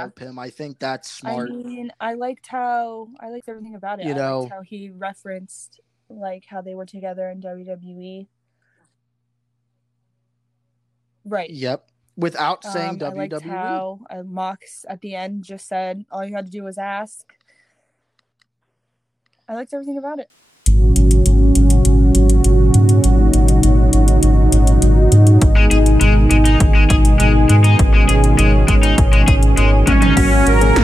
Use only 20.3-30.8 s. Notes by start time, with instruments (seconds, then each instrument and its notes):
20.66 analog synth bass G#1, analog synth pad A#2 C#3 F#3 C#4 F#4, closed hi-hat
20.96 analog synth bass G#1, closed hi-hat
21.11 closed hi-hat
21.26 analog synth bass G#1, closed hi-hat
21.55 analog synth bass G#1, closed hi-hat
21.70 closed hi-hat
21.85 analog synth bass G#1, closed hi-hat
22.15 analog synth bass G#1, closed hi-hat
22.30 closed hi-hat
22.44 analog synth bass G#1, closed hi-hat
22.74 analog synth bass G#2, closed hi-hat
22.89 closed hi-hat
23.04 analog synth bass G#1, analog synth pad D#4, closed hi-hat
23.33 analog synth bass G#1, closed hi-hat
23.48 closed hi-hat
23.63 analog synth bass G#1, closed hi-hat
23.93 analog synth bass G#1, closed hi-hat
24.08 closed hi-hat
24.23 analog synth bass G#1, closed hi-hat
24.52 analog synth bass G#1, closed hi-hat
24.67 closed hi-hat
24.82 analog synth bass G#1, closed hi-hat
25.12 analog synth bass G#2, closed hi-hat
25.27 closed hi-hat
25.41 analog synth bass G#1, analog synth pad B2 D#3 G#3 G#4, kick, closed hi-hat
25.56 overdriven electric guitar G#3
25.71 analog synth bass G#1, overdriven electric guitar G#4, closed hi-hat
25.86 closed hi-hat
26.01 analog synth bass G#1, overdriven electric guitar G#3, closed hi-hat
26.31 analog synth bass G#1, overdriven electric guitar G#3, closed hi-hat
26.45 overdriven electric guitar D#4, closed hi-hat
26.60 analog synth bass G#1, kick, closed hi-hat
26.75 overdriven electric guitar G#3
26.90 analog synth bass G#1, overdriven electric guitar G#4, kick, closed hi-hat
27.05 closed hi-hat
27.20 analog synth bass G#1, overdriven electric guitar G#3, closed hi-hat
27.49 analog synth bass G#2, overdriven electric guitar G#3, closed hi-hat
27.64 overdriven electric guitar D#4, closed hi-hat
27.79 analog synth bass G#1, analog synth pad C#4, kick, closed hi-hat
27.94 overdriven electric guitar G#3
28.09 analog synth bass G#1, overdriven electric guitar G#4, closed hi-hat
28.24 closed hi-hat
28.38 analog synth bass G#1, overdriven electric guitar G#3, closed hi-hat
28.68 analog synth bass G#1, overdriven electric guitar G#3, kick, closed hi-hat
28.83 overdriven electric guitar D#4, closed hi-hat
28.98 analog synth bass G#1, kick, closed hi-hat
29.13 overdriven electric guitar G#3, closed hi-hat
29.28 analog synth bass G#1, overdriven electric guitar G#4, kick, closed hi-hat
29.43 closed hi-hat
29.57 analog synth bass G#1, overdriven electric guitar G#3, closed hi-hat
29.87 analog synth bass G#1, overdriven electric guitar G#3, supersaw synth C#4, kick, closed hi-hat, high tom
30.02 overdriven electric guitar D#4, closed hi-hat, mid tom
30.17 analog synth bass G#1, analog synth pad A#2 C#3 F#3 C#4 F#4, fm electric piano F#3 A#3 C#4 F#4, kick, closed hi-hat, crash
30.46 analog synth bass G#1, supersaw synth A#4, closed hi-hat
30.61 fm electric piano F#3 A#3 C#4 G#4, closed hi-hat
30.76 analog synth bass G#1, snare, closed hi-hat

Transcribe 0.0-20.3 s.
help him. I think that's smart. I mean, I liked how I liked everything about it. You I know how he referenced like how they were together in WWE. Right. Yep. Without saying um, WWE. I liked how uh, Mox at the end just said all you had to do was ask. I liked everything about it.